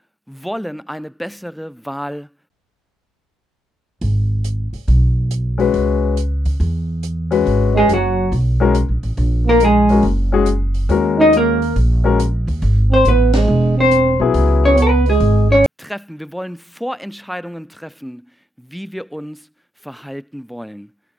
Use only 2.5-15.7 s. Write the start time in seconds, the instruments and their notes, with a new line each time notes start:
4.01 upright bass G#1, kick, open hi-hat
4.44 closed hi-hat
4.73 muted upright bass stroke, open hi-hat
4.88 upright bass B1, kick, open hi-hat
5.31 closed hi-hat
5.58 grand piano G#3 C#4 F#4 B4, open hi-hat
5.74 upright bass C#2, kick, open hi-hat
6.17 closed hi-hat
6.45 kick, open hi-hat
6.60 upright bass E2, kick, open hi-hat
7.03 closed hi-hat
7.31 grand piano G#3 C#4 F#4 B4, open hi-hat
7.46 upright bass G#1, kick, open hi-hat
7.75 trombone G#3, hollow-body jazz guitar G#3 G#4
7.88 upright bass F#1, trombone F#3, closed hi-hat
7.93 hollow-body jazz guitar F#3 F#4
8.32 upright bass B1, kick, open hi-hat
8.60 grand piano G#3 C#4 F#4 A#4
8.75 closed hi-hat
8.89 upright bass A#1
9.03 upright bass A1, open hi-hat
9.17 upright bass A#1, kick, open hi-hat
9.47 trombone A#3, hollow-body jazz guitar A#3 A#4
9.60 trombone G#3, closed hi-hat
9.65 hollow-body jazz guitar G#3 G#4
9.89 grand piano G#3 C#4 F#4 A#4, open hi-hat
10.03 upright bass F#1, kick, open hi-hat
10.32 grand piano G#3 C#4 F#4 G#4
10.46 closed hi-hat
10.74 open hi-hat
10.89 upright bass D#2, grand piano G#3 C#4 F#4 A#4, kick, open hi-hat
11.18 trombone D#4, hollow-body jazz guitar D#4 D#5
11.33 trombone A#3, hollow-body jazz guitar A#3, closed hi-hat
11.37 hollow-body jazz guitar A#4
11.62 open hi-hat
11.76 upright bass A#1, kick, open hi-hat
12.04 grand piano G#3 C#4 F#4 A#4
12.20 closed hi-hat
12.47 upright bass D#2, kick, open hi-hat
12.62 upright bass G#1, kick, open hi-hat
12.92 trombone C4, hollow-body jazz guitar C5
13.05 upright bass A1, trombone B3, hollow-body jazz guitar B4, closed hi-hat
13.33 trombone G#3, hollow-body jazz guitar G#4, snare, ride
13.48 upright bass E1
13.78 trombone C4, hollow-body jazz guitar C5
13.91 closed hi-hat
14.20 upright bass B1, grand piano F#3 B3 E4 G#4
14.34 upright bass C#2, kick, open hi-hat
14.65 trombone C#4, hollow-body jazz guitar C#5
14.77 trombone B3, closed hi-hat
14.82 hollow-body jazz guitar B4
15.06 trombone G#3, hollow-body jazz guitar G#4, open hi-hat
15.20 upright bass G#1, kick, open hi-hat
15.51 trombone C#4, hollow-body jazz guitar C#5